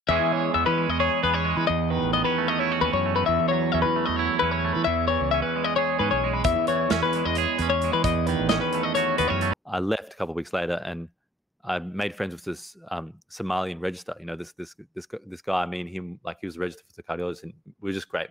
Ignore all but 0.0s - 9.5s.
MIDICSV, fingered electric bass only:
0, 0, Header, 1, 2, 480
1, 0, Start_track
1, 0, Key_signature, 4, "major"
1, 0, Tempo, 455235
1, 86, Time_signature, 7, 3, 24, 8
1, 10054, End_track
2, 0, Start_track
2, 0, Title_t, "Fingered electric bass"
2, 0, Program_c, 0, 33
2, 91, Note_on_c, 0, 40, 91
2, 193, Note_off_c, 0, 40, 0
2, 202, Note_on_c, 0, 52, 70
2, 517, Note_off_c, 0, 52, 0
2, 575, Note_on_c, 0, 40, 78
2, 676, Note_off_c, 0, 40, 0
2, 700, Note_on_c, 0, 52, 74
2, 903, Note_off_c, 0, 52, 0
2, 933, Note_on_c, 0, 40, 70
2, 1139, Note_off_c, 0, 40, 0
2, 1302, Note_on_c, 0, 40, 77
2, 1608, Note_off_c, 0, 40, 0
2, 1655, Note_on_c, 0, 52, 75
2, 1755, Note_off_c, 0, 52, 0
2, 1786, Note_on_c, 0, 40, 93
2, 2090, Note_off_c, 0, 40, 0
2, 2137, Note_on_c, 0, 33, 76
2, 2341, Note_off_c, 0, 33, 0
2, 2969, Note_on_c, 0, 39, 75
2, 3072, Note_off_c, 0, 39, 0
2, 3093, Note_on_c, 0, 42, 88
2, 3402, Note_off_c, 0, 42, 0
2, 3459, Note_on_c, 0, 40, 89
2, 3557, Note_off_c, 0, 40, 0
2, 3586, Note_on_c, 0, 52, 66
2, 3890, Note_off_c, 0, 52, 0
2, 3943, Note_on_c, 0, 40, 77
2, 4040, Note_off_c, 0, 40, 0
2, 4067, Note_on_c, 0, 52, 81
2, 4266, Note_off_c, 0, 52, 0
2, 4305, Note_on_c, 0, 40, 74
2, 4505, Note_off_c, 0, 40, 0
2, 4661, Note_on_c, 0, 40, 75
2, 4966, Note_off_c, 0, 40, 0
2, 5019, Note_on_c, 0, 52, 68
2, 5117, Note_off_c, 0, 52, 0
2, 5131, Note_on_c, 0, 40, 94
2, 5441, Note_off_c, 0, 40, 0
2, 5488, Note_on_c, 0, 37, 69
2, 5695, Note_off_c, 0, 37, 0
2, 6324, Note_on_c, 0, 44, 78
2, 6428, Note_off_c, 0, 44, 0
2, 6451, Note_on_c, 0, 35, 82
2, 6761, Note_off_c, 0, 35, 0
2, 6797, Note_on_c, 0, 40, 81
2, 6904, Note_off_c, 0, 40, 0
2, 6912, Note_on_c, 0, 52, 66
2, 7230, Note_off_c, 0, 52, 0
2, 7282, Note_on_c, 0, 40, 76
2, 7387, Note_off_c, 0, 40, 0
2, 7404, Note_on_c, 0, 52, 74
2, 7612, Note_off_c, 0, 52, 0
2, 7647, Note_on_c, 0, 40, 70
2, 7854, Note_off_c, 0, 40, 0
2, 8004, Note_on_c, 0, 40, 84
2, 8317, Note_off_c, 0, 40, 0
2, 8367, Note_on_c, 0, 52, 78
2, 8470, Note_off_c, 0, 52, 0
2, 8483, Note_on_c, 0, 40, 88
2, 8796, Note_off_c, 0, 40, 0
2, 8848, Note_on_c, 0, 33, 66
2, 9055, Note_off_c, 0, 33, 0
2, 9691, Note_on_c, 0, 39, 79
2, 9792, Note_off_c, 0, 39, 0
2, 9812, Note_on_c, 0, 42, 78
2, 10054, Note_off_c, 0, 42, 0
2, 10054, End_track
0, 0, End_of_file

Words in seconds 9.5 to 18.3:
I left a couple of weeks later and I made friends with this um, Somalian registrar. You know, this this this this guy. I mean, him, like he was registered for the cardiologist, and we were just great